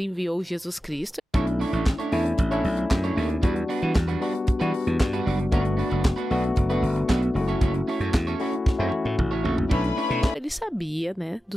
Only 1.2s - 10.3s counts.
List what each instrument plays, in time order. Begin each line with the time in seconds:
1.34 slap bass B1, tine electric piano A3 C#4 D4 E4, clean electric guitar D4 E4 A4 C#5, kick, closed hi-hat
1.47 muted clean electric guitar stroke, closed hi-hat
1.60 clean electric guitar D4 E4 A4 C#5, open hi-hat
1.73 slap bass A1, clean electric guitar D4 E4 A4 C#5, closed hi-hat
1.85 muted clean electric guitar stroke, kick, snare, clap
1.99 clean electric guitar D4 E4 A4 C#5, closed hi-hat
2.12 slap bass E2, tine electric piano A3 C#4 D4 E4, clean electric guitar D4 E4 A4 C#5, open hi-hat
2.25 muted clean electric guitar stroke, closed hi-hat
2.38 slap bass A1, muted clean electric guitar stroke, kick, closed hi-hat
2.51 tine electric piano A3 C#4 D4 E4, clean electric guitar D4 E4 A4 C#5, closed hi-hat
2.64 slap bass B1, muted clean electric guitar stroke, open hi-hat
2.77 muted clean electric guitar stroke, closed hi-hat
2.91 slap bass F#2, muted clean electric guitar stroke, kick, snare, clap
3.04 clean electric guitar D4 E4 A4 C#5, closed hi-hat
3.16 slap bass D#2, clean electric guitar D4 E4 A4 C#5, open hi-hat
3.29 muted clean electric guitar stroke, closed hi-hat
3.42 slap bass E2, clean electric guitar G3 D4 F#4 B4, tine electric piano G3 B3 D4 F#4, kick, closed hi-hat
3.55 muted clean electric guitar stroke, closed hi-hat
3.69 clean electric guitar G3 D4 F#4 B4, open hi-hat
3.82 slap bass E3, clean electric guitar G3 D4 F#4 B4, closed hi-hat
3.95 slap bass E2, muted clean electric guitar stroke, kick, snare, clap
4.08 clean electric guitar G3 D4 F#4 B4, closed hi-hat
4.21 clean electric guitar G3 D4 F#4 B4, tine electric piano G3 B3 D4 F#4, open hi-hat
4.33 muted clean electric guitar stroke, closed hi-hat
4.47 muted clean electric guitar stroke, muted slap bass stroke, kick, closed hi-hat
4.60 slap bass E3, tine electric piano G3 B3 D4 F#4, clean electric guitar G3 D4 F#4 B4, closed hi-hat
4.74 muted clean electric guitar stroke, open hi-hat
4.86 slap bass E2, muted clean electric guitar stroke, closed hi-hat
5.00 slap bass G2, muted clean electric guitar stroke, kick, snare, clap
5.13 clean electric guitar G3 D4 F#4 B4, closed hi-hat
5.26 slap bass F#1, clean electric guitar G3 D4 F#4 B4, open hi-hat
5.39 muted clean electric guitar stroke, closed hi-hat
5.52 slap bass G1, tine electric piano A3 B3 D4 F#4, clean electric guitar B3 D4 F#4 B4, kick, closed hi-hat
5.65 muted clean electric guitar stroke, closed hi-hat
5.77 clean electric guitar B3 D4 F#4 B4, open hi-hat
5.90 slap bass F#1, clean electric guitar B3 D4 F#4 B4, closed hi-hat
6.03 muted clean electric guitar stroke, kick, snare, clap
6.16 clean electric guitar B3 D4 F#4 B4, closed hi-hat
6.30 slap bass B1, tine electric piano A3 B3 D4 F#4, clean electric guitar B3 D4 F#4 B4, open hi-hat
6.44 closed hi-hat
6.56 slap bass F#1, muted clean electric guitar stroke, kick, closed hi-hat
6.69 tine electric piano A3 B3 D4 F#4, clean electric guitar B3 D4 F#4 B4, closed hi-hat
6.82 slap bass G1, muted clean electric guitar stroke, open hi-hat
6.96 muted clean electric guitar stroke, closed hi-hat
7.09 slap bass B1, clean electric guitar B3 D4 F#4 B4, kick, snare, clap
7.22 muted clean electric guitar stroke, closed hi-hat
7.34 slap bass F#1, tine electric piano G#3 C#4 E4 F#4, muted clean electric guitar stroke, open hi-hat
7.41 tine electric piano A3
7.48 clean electric guitar C#4 E4 A4 C#5, closed hi-hat
7.61 slap bass F#1, clean electric guitar C#4 E4 A4 C#5, kick, closed hi-hat
7.74 muted clean electric guitar stroke, closed hi-hat
7.88 clean electric guitar C#4 E4 A4 C#5, open hi-hat
8.00 slap bass F#2, clean electric guitar C#4 E4 A4 C#5, closed hi-hat
8.14 slap bass E2, muted clean electric guitar stroke, kick, snare, clap
8.27 clean electric guitar C#4 E4 A4 C#5, closed hi-hat
8.39 tine electric piano A3 C#4 E4 F#4, clean electric guitar C#4 E4 A4 C#5, open hi-hat
8.53 muted clean electric guitar stroke, closed hi-hat
8.66 muted slap bass stroke, muted clean electric guitar stroke, kick, snare
8.78 slap bass F#2, tine electric piano A3 C#4 E4 F#4, clean electric guitar C#4 E4 A4 C#5
8.92 muted clean electric guitar stroke, high tom
9.05 slap bass A2, muted clean electric guitar stroke, high tom
9.19 slap bass A1, muted clean electric guitar stroke, kick, mid tom
9.31 clean electric guitar C#4 E4 A4 C#5
9.44 slap bass A#1, clean electric guitar C#4 E4 A4 C#5, floor tom
9.57 muted clean electric guitar stroke, floor tom
9.70 slap bass B1, tine electric piano A3 C#4 D4 E4, clean electric guitar D4 E4 A4 C#5, string section B4 B5, kick, crash
9.83 muted clean electric guitar stroke, closed hi-hat
9.97 clean electric guitar D4 E4 A4 C#5, open hi-hat
10.08 slap bass B2, clean electric guitar D4 E4 A4 C#5, closed hi-hat
10.22 tine electric piano A3 C#4 D4 E4, muted clean electric guitar stroke, kick, snare, clap